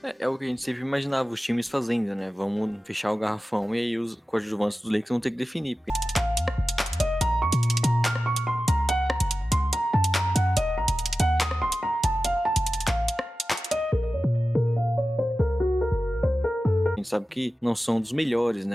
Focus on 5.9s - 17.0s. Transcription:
Already playing: 808-style bass F1, grand piano A5
5.95 closed hi-hat
6.02 808-style bass D#1, closed hi-hat
6.09 closed hi-hat
6.16 808-style bass A1, grand piano F5, clap, closed hi-hat
6.37 808-style bass F2, closed hi-hat
6.48 808-style bass A1, cross-stick
6.58 808-style bass F1
6.69 closed hi-hat
6.79 clap, closed hi-hat
6.86 808-style bass F2, closed hi-hat
6.93 closed hi-hat
7.00 808-style bass F1, grand piano D#5, closed hi-hat
7.21 808-style bass A#1, grand piano A#5, closed hi-hat
7.42 808-style bass F2, grand piano C#6
7.52 808-style bass A#2, closed hi-hat
7.63 closed hi-hat
7.70 closed hi-hat
7.77 closed hi-hat
7.83 808-style bass A#2, grand piano A#5, closed hi-hat
8.05 grand piano F6, clap, closed hi-hat
8.15 cross-stick
8.26 grand piano C#6
8.36 closed hi-hat
8.47 grand piano C6
8.68 808-style bass C#2, grand piano A#5, closed hi-hat
8.89 grand piano F#5, closed hi-hat
9.09 grand piano A#5, cross-stick
9.20 808-style bass F#1, closed hi-hat
9.31 closed hi-hat
9.41 808-style bass A#1
9.52 808-style bass C#2, grand piano C6, closed hi-hat
9.73 grand piano A#5, closed hi-hat
9.93 808-style bass F#2, grand piano A5
10.04 closed hi-hat
10.14 grand piano A#5, clap, closed hi-hat
10.35 808-style bass F#2, grand piano F#5, closed hi-hat
10.57 808-style bass D#1, grand piano D#5, closed hi-hat
10.78 808-style bass A#1, grand piano A#5
10.88 808-style bass D#1, closed hi-hat
10.99 closed hi-hat
11.06 closed hi-hat
11.13 closed hi-hat
11.20 808-style bass D#2, grand piano F#5, closed hi-hat
11.41 grand piano D#6, clap, closed hi-hat
11.51 cross-stick
11.62 808-style bass C#1, grand piano C6
11.72 closed hi-hat
11.83 grand piano A#5
12.04 808-style bass F1, grand piano A5, closed hi-hat
12.24 grand piano F5, closed hi-hat
12.45 grand piano A5
12.56 808-style bass F1, closed hi-hat
12.66 closed hi-hat
12.73 808-style bass D#1, closed hi-hat
12.80 closed hi-hat
12.87 808-style bass A1, grand piano F5, clap, closed hi-hat
13.08 closed hi-hat
13.19 cross-stick
13.40 closed hi-hat
13.50 clap, closed hi-hat
13.57 closed hi-hat
13.64 closed hi-hat
13.71 grand piano D#5, closed hi-hat
13.92 808-style bass A#1, grand piano A#4
14.13 808-style bass F2, grand piano C#5
14.24 808-style bass A#2
14.55 808-style bass A#2, grand piano A#4
14.76 grand piano F5
14.97 grand piano C#5
15.18 grand piano C5
15.39 808-style bass C#2, grand piano A#4
15.60 grand piano F#4
15.81 grand piano A#4
15.92 808-style bass F#1
16.13 808-style bass A#1
16.23 808-style bass C#2, grand piano C5
16.44 grand piano A#4
16.65 808-style bass F#2, grand piano A4
16.86 grand piano A#4

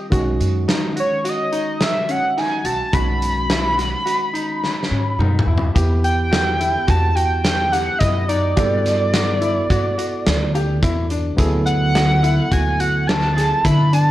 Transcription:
0.10 upright bass B1, tine electric piano D#3 G#3 C#4 F#4, grand piano F#4, kick, closed hi-hat
0.40 upright bass F#2, closed hi-hat
0.68 grand piano D#4, snare, closed hi-hat
0.96 grand piano F#4, analog synth lead C#5, closed hi-hat
1.24 grand piano F#4, closed hi-hat
1.29 analog synth lead D#5
1.52 grand piano D#4, closed hi-hat
1.81 analog synth lead E5, snare, closed hi-hat
2.09 grand piano C#4, analog synth lead F#5, closed hi-hat
2.37 grand piano D#4, analog synth lead G#5, snare, closed hi-hat
2.64 upright bass B1, grand piano F#4, analog synth lead A5, closed hi-hat
2.93 upright bass B1, tine electric piano D#3 G#3 C#4 F#4, grand piano F#4, analog synth lead B5, kick, closed hi-hat
3.22 closed hi-hat
3.50 grand piano E4, snare, closed hi-hat
3.77 grand piano F#4, snare, closed hi-hat
4.05 grand piano F#4, closed hi-hat
4.34 grand piano D#4, closed hi-hat
4.64 snare
4.83 snare
4.90 upright bass G#2, grand piano C#4
5.19 upright bass F#2, grand piano D#4, mid tom
5.39 mid tom
5.46 upright bass E2, grand piano E4
5.57 floor tom
5.75 upright bass E2, tine electric piano B3 E4 G4, grand piano G4, kick, closed hi-hat
6.04 analog synth lead G5, closed hi-hat
6.31 grand piano F#4, snare, closed hi-hat
6.59 grand piano E4, closed hi-hat
6.87 upright bass E2, grand piano F#4, analog synth lead A5, kick, closed hi-hat
7.15 grand piano F#4, analog synth lead G5, closed hi-hat
7.44 analog synth lead G5, snare, closed hi-hat
7.72 grand piano G4, analog synth lead F#5, snare, closed hi-hat
7.99 upright bass F#2, grand piano E4, analog synth lead D#5, kick, closed hi-hat
8.28 grand piano D#4, analog synth lead D5, closed hi-hat
8.56 upright bass G2, tine electric piano B3 E4 F#4 A4, grand piano G4, kick, closed hi-hat
8.86 snare, closed hi-hat
9.14 grand piano F#4, snare, closed hi-hat
9.41 grand piano E4, closed hi-hat
9.70 upright bass G2, grand piano F#4, kick, closed hi-hat
9.98 grand piano F#4, closed hi-hat
10.26 upright bass D2, snare, closed hi-hat
10.55 grand piano G4, closed hi-hat
10.82 upright bass E2, grand piano E4, kick, closed hi-hat
11.10 grand piano D4, closed hi-hat
11.36 upright bass D2, tine electric piano F#3 B3 E4 A4, grand piano G#4, kick, closed hi-hat
11.66 analog synth lead F#5, closed hi-hat
11.95 grand piano F#4, snare, closed hi-hat
12.23 grand piano E4, closed hi-hat
12.51 upright bass D2, grand piano F#4, analog synth lead G#5, kick, closed hi-hat
12.80 grand piano F#4, analog synth lead F#5, closed hi-hat
13.07 analog synth lead A5, snare, closed hi-hat
13.36 grand piano G#4, snare, closed hi-hat
13.64 upright bass D3, grand piano E4, analog synth lead B5, kick, closed hi-hat
13.93 grand piano D4, analog synth lead A5, closed hi-hat

